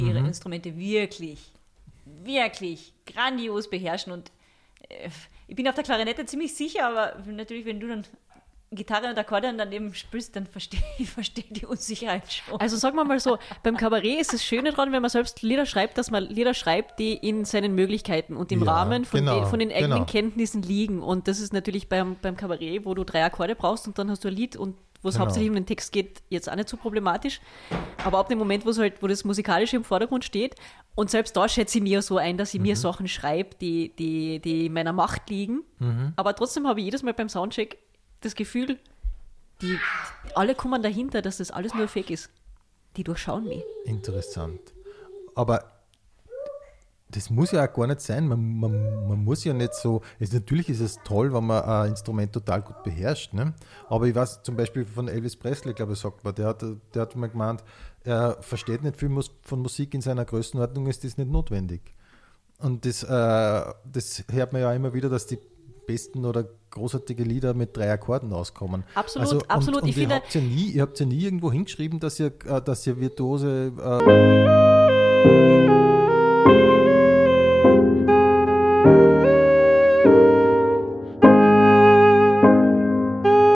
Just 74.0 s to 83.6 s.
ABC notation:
X:1
M:6/8
L:1/8
Q:3/8=50
K:Ab
V:1 name="Alto saxophone"
c e c2 A B | c d c z A A | B d2 B2 z | A4 z A |]
V:2 name="Upright piano"
[A,CEc]2 z [=E,C=EB]2 z | [C,G,A,Fc']2 z [G,A,CFc]2 z | [G,DEB]2 z [G,DE=AB]2 z | [A,CEc]2 z [A,CEc]2 z |]
V:3 name="Upright piano" clef=bass
[A,,,A,,]3 [C,,C,]3 | [F,,,F,,]6 | [E,,E,]6 | [A,,,A,,]6 |]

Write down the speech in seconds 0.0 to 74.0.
die ihre Instrumente wirklich, wirklich grandios beherrschen. Und äh, ich bin auf der Klarinette ziemlich sicher, aber natürlich, wenn du dann Gitarre und Akkordeon daneben spielst, dann verstehe ich versteh die Unsicherheit schon. Also sagen wir mal so, beim Kabarett ist das Schöne dran, wenn man selbst Lieder schreibt, dass man Lieder schreibt, die in seinen Möglichkeiten und im Ja, Rahmen von, genau, den, von den eigenen genau. Kenntnissen liegen. Und das ist natürlich beim, beim Kabarett, wo du drei Akkorde brauchst und dann hast du ein Lied und wo es Genau. hauptsächlich um den Text geht, jetzt auch nicht so problematisch. Aber ab dem Moment, wo es halt, wo das Musikalische im Vordergrund steht, und selbst da schätze ich mir so ein, dass ich Mhm. mir Sachen schreibe, die, die, die in meiner Macht liegen. Mhm. Aber trotzdem habe ich jedes Mal beim Soundcheck das Gefühl, die, alle kommen dahinter, dass das alles nur Fake ist. Die durchschauen mich. Interessant. Aber das muss ja auch gar nicht sein. Man, man, man muss ja nicht so. Es, natürlich ist es toll, wenn man ein Instrument total gut beherrscht. Ne? Aber ich weiß zum Beispiel von Elvis Presley, glaube ich, sagt man, der hat, der hat mal gemeint, er versteht nicht viel von Musik in seiner Größenordnung, ist das nicht notwendig. Und das, äh, das hört man ja immer wieder, dass die besten oder großartige Lieder mit drei Akkorden auskommen. Absolut, und, absolut. Und Ich ihr, finde- habt ja nie, ihr habt ja nie irgendwo hingeschrieben, dass ihr, äh, dass ihr virtuose